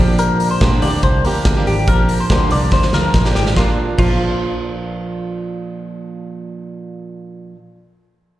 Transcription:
Already playing: A#2 D3
0.00 A#1 F3 A#3 D4 G4
0.19 A#4, closed hi-hat
0.40 open hi-hat
0.51 C5
0.61 A#1 A#2 D3 F3 A#3 D4 G4, kick, snare, closed hi-hat
0.82 D2 F3 A#3 D4 G4 D5, open hi-hat
1.03 C2 C5, kick, closed hi-hat
1.25 D2 F3 A#3 D4 G4 A#4, open hi-hat
1.45 D2, kick, snare, closed hi-hat
1.57 F3 A#3 D4 G4
1.67 G#1 G4, open hi-hat
1.88 A#1 F3 A#3 D4 G4 A#4, kick, closed hi-hat
2.09 open hi-hat
2.20 C5
2.30 D2 A#2 D3 F3 A#3 D4 G4, kick, snare, closed hi-hat
2.50 C2 F3 A#3 D4 G4 D5, open hi-hat
2.72 D2 C5, kick, snare
2.83 snare
2.93 D2 F3 A#3 D4 G4 A#4, snare
3.14 A#1, kick, snare
3.25 F3 A#3 D4 G4, snare
3.35 G#1 G4, snare
3.46 snare
3.56 A#1 A#2 F3 A#3 F4, kick, snare
3.60 D4 F4
3.98 A#1 A#2 F3 A#3 F4, kick, crash
4.02 D4 F4

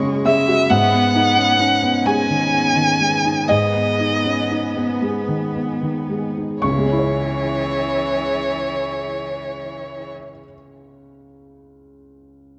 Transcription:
Already playing: F#2 C#3 G#3 C#4 E4 F#4 G#4 C#5 B5 C#6
0.02 C#3
0.25 G#3 E5
0.48 F#4
0.70 G#2 B3 D#4 G#4 B4 F#5
0.93 B3
1.15 B3 D#4
1.36 C#4
1.59 C#4 D#4
1.83 B3
2.05 G#3 G#5
2.30 D#3
2.54 B3
2.76 D#3
3.00 G#3
3.25 D#4
3.48 G#2 B3 D#5
3.74 B3
3.99 D#4
4.25 C#4
4.51 D#4
4.77 B3
5.02 G#3
5.28 D#3
5.55 B3
5.83 D#3
6.10 G#3
6.37 D#4
6.60 C#2 E3 E4 G#4 C#5 C#6
6.71 C#3
6.78 G#3
6.85 C#4
6.92 E4
6.99 C#5

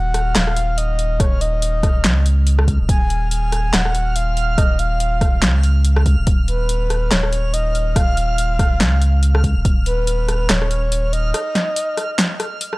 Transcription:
Already playing: D#1 F#5 F6
0.14 cross-stick, closed hi-hat
0.35 D#1 F5, cross-stick, snare, clap, closed hi-hat
0.47 cross-stick
0.57 closed hi-hat
0.78 D#5, closed hi-hat
0.99 closed hi-hat
1.20 D#1 C#5, kick, cross-stick, closed hi-hat
1.41 D#5, closed hi-hat
1.62 closed hi-hat
1.83 kick, cross-stick, closed hi-hat
2.04 C#2, snare, clap, closed hi-hat
2.26 closed hi-hat
2.47 closed hi-hat
2.59 cross-stick
2.68 kick, closed hi-hat
2.80 D#1
2.89 D#1 G#5, kick, closed hi-hat
3.10 closed hi-hat
3.31 G#5, closed hi-hat
3.52 cross-stick, closed hi-hat
3.73 D#1 F#5, cross-stick, snare, clap, closed hi-hat
3.85 cross-stick
3.95 closed hi-hat
4.16 F5, closed hi-hat
4.37 closed hi-hat
4.58 D#1 D#5, kick, cross-stick, closed hi-hat
4.79 F5, closed hi-hat
5.00 closed hi-hat
5.21 kick, cross-stick, closed hi-hat
5.42 C#2, snare, clap, closed hi-hat
5.63 closed hi-hat
5.85 closed hi-hat
5.96 cross-stick
6.06 kick, closed hi-hat
6.18 D#1
6.27 D#1, kick, closed hi-hat
6.48 B4, closed hi-hat
6.69 closed hi-hat
6.90 cross-stick, closed hi-hat
7.11 D#1 C#5, cross-stick, snare, clap, closed hi-hat
7.23 cross-stick
7.33 closed hi-hat
7.53 D#5, closed hi-hat
7.75 closed hi-hat
7.96 D#1 F5, kick, cross-stick, closed hi-hat
8.17 closed hi-hat
8.38 closed hi-hat
8.59 kick, cross-stick, closed hi-hat
8.80 C#2, snare, clap, closed hi-hat
9.02 closed hi-hat
9.23 closed hi-hat
9.35 cross-stick
9.44 kick, closed hi-hat
9.56 D#1
9.65 D#1, kick, closed hi-hat
9.86 B4, closed hi-hat
10.07 closed hi-hat
10.29 cross-stick, closed hi-hat
10.49 D#1 C#5, cross-stick, snare, clap, closed hi-hat
10.62 cross-stick
10.71 closed hi-hat
10.92 closed hi-hat
11.13 D#5, closed hi-hat
11.34 cross-stick, closed hi-hat
11.55 snare, closed hi-hat
11.76 closed hi-hat
11.97 cross-stick, closed hi-hat
12.19 snare, clap, closed hi-hat
12.40 cross-stick, closed hi-hat
12.61 closed hi-hat
12.73 cross-stick

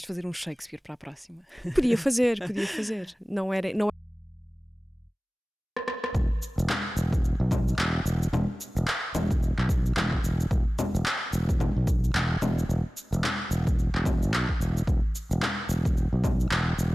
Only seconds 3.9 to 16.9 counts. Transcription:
Already playing: E1
5.77 cross-stick
5.88 cross-stick
6.04 cross-stick
6.14 E1, kick, cabasa
6.42 cabasa
6.58 E1, cabasa
6.69 clap, low conga, cabasa
6.97 E1, cabasa
7.13 kick, cabasa
7.24 cabasa
7.40 B1
7.51 kick, low conga, cabasa
7.68 cabasa
7.78 E1, clap, cabasa
8.06 E1, cabasa
8.22 cabasa
8.33 E1, low conga, cabasa
8.61 cabasa
8.77 E1, cabasa
8.88 clap, cabasa
9.15 E1, low conga, cabasa
9.31 kick, cabasa
9.43 cabasa
9.58 B1, clap
9.69 kick, cabasa
9.86 cabasa
9.97 E1, clap, low conga, cabasa
10.13 kick
10.24 E1, cabasa
10.40 cabasa
10.51 E1, kick, cabasa
10.79 low conga, cabasa
10.95 E1, cabasa
11.06 clap, cabasa
11.33 E1, cabasa
11.49 kick, cabasa
11.60 low conga, cabasa
11.76 B1
11.87 kick, cabasa
12.04 cabasa
12.15 E1, clap, cabasa
12.42 E1, low conga, cabasa
12.59 cabasa
12.69 E1, cabasa
12.97 cabasa
13.13 E1, cabasa
13.24 clap, low conga, cabasa
13.51 E1, cabasa
13.67 kick, cabasa
13.79 cabasa
13.95 E1, clap
14.05 kick, low conga, cabasa
14.23 cabasa
14.33 B1, clap, cabasa
14.49 kick
14.60 E1, cabasa
14.77 cabasa
14.87 E1, kick, cabasa
15.15 cabasa
15.31 E1, cabasa
15.42 clap, low conga, cabasa
15.69 E1, cabasa
15.85 kick, cabasa
15.97 cabasa
16.13 B1
16.24 kick, low conga, cabasa
16.40 cabasa
16.51 E1, clap, cabasa
16.78 E1, cabasa

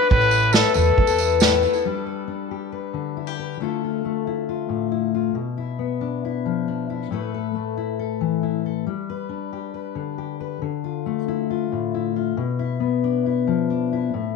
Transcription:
0.00 D4 F4
0.10 A1 A2 A3 B3 E4 A4 B4, kick
0.21 tambourine
0.31 tambourine
0.42 tambourine
0.53 A2 A3 B3 E4 A4, snare, tambourine
0.64 tambourine
0.74 E2 A3 B3 E4 A4, tambourine
0.86 tambourine
0.98 E2, kick
1.07 B3 E4 A4, tambourine
1.18 A3 B3 E4 A4, tambourine
1.30 tambourine
1.40 A2 A3 B3 E4 A4, snare, tambourine
1.63 A3 B3 E4 A4, tambourine
1.73 B3 E4 A4, tambourine
1.85 G3 D4 G4 B4
2.06 B4
2.28 D4
2.51 G4
2.72 B4
2.94 D3
3.17 E4
3.27 G4
3.39 B4
3.60 D3 A3 E4 F4 A4
3.84 F4
4.05 A3
4.27 E4
4.49 F4
4.69 A2
4.92 E4
5.14 F4
5.35 B2
5.58 E4
5.79 B3
6.01 D4
6.25 E4
6.46 F3
6.68 D4
6.90 E4
7.11 A2 A3 E4 A4 B4
7.34 A4
7.55 A3
7.77 E4
7.99 A4
8.21 E3
8.43 E4
8.66 A4
8.87 G3
9.10 B4
9.29 D4
9.53 G4
9.74 B4
9.95 D3
10.18 G4
10.40 B4
10.62 D3
10.84 F4
11.06 A3
11.28 E4
11.50 F4
11.72 A2
11.95 E4
12.16 F4
12.37 B2
12.59 E4
12.80 B3
13.04 D4
13.26 E4
13.47 F3
13.70 D4
13.93 E4
14.14 A2

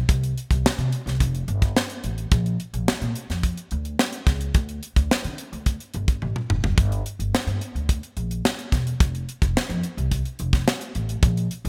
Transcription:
0.09 C2, kick, closed hi-hat
0.24 closed hi-hat
0.38 closed hi-hat
0.51 C2, kick, closed hi-hat
0.64 muted upright bass stroke, snare
0.78 C3, closed hi-hat
0.92 closed hi-hat
1.06 C2, snare, closed hi-hat
1.20 F1, kick, closed hi-hat
1.35 closed hi-hat
1.48 G1, closed hi-hat
1.62 kick, closed hi-hat
1.77 snare
1.90 closed hi-hat
2.04 A1, closed hi-hat
2.18 closed hi-hat
2.32 A#1, kick, closed hi-hat
2.46 closed hi-hat
2.60 closed hi-hat
2.73 A#1, closed hi-hat
2.88 muted upright bass stroke, snare
3.01 A#2, closed hi-hat
3.16 closed hi-hat
3.30 F2, snare, closed hi-hat
3.43 kick, closed hi-hat
3.57 closed hi-hat
3.71 D2, closed hi-hat
3.85 closed hi-hat
3.99 snare
4.13 closed hi-hat
4.27 C#2, kick, snare, closed hi-hat
4.41 closed hi-hat
4.54 D2, kick, closed hi-hat
4.69 closed hi-hat
4.83 closed hi-hat
4.96 D2, kick, closed hi-hat
5.11 muted upright bass stroke, snare
5.24 D3, closed hi-hat
5.38 closed hi-hat
5.53 D2, closed hi-hat
5.66 kick, closed hi-hat
5.80 closed hi-hat
5.94 G1, closed hi-hat
6.08 kick, closed hi-hat
6.22 A1, high tom
6.36 mid tom
6.50 F1, mid tom
6.64 F#1, floor tom
6.78 G1, kick, closed hi-hat
6.92 closed hi-hat
7.06 closed hi-hat
7.19 G1, closed hi-hat
7.33 muted upright bass stroke, snare
7.47 G2, closed hi-hat
7.61 closed hi-hat
7.75 D2, closed hi-hat
7.89 kick, closed hi-hat
8.03 closed hi-hat
8.17 A#1, closed hi-hat
8.31 closed hi-hat
8.45 snare
8.59 closed hi-hat
8.72 E1, kick, snare, closed hi-hat
8.87 closed hi-hat
9.00 F1, kick, closed hi-hat
9.15 closed hi-hat
9.29 closed hi-hat
9.42 F1, kick, closed hi-hat
9.56 muted upright bass stroke, snare
9.69 F2, closed hi-hat
9.83 closed hi-hat
9.97 C2, closed hi-hat
10.12 kick, closed hi-hat
10.25 closed hi-hat
10.39 F1, closed hi-hat
10.53 kick, snare, closed hi-hat
10.68 snare
10.81 closed hi-hat
10.95 A1, closed hi-hat
11.09 closed hi-hat
11.23 A#1, kick, closed hi-hat
11.37 closed hi-hat
11.51 closed hi-hat
11.65 A#1, closed hi-hat

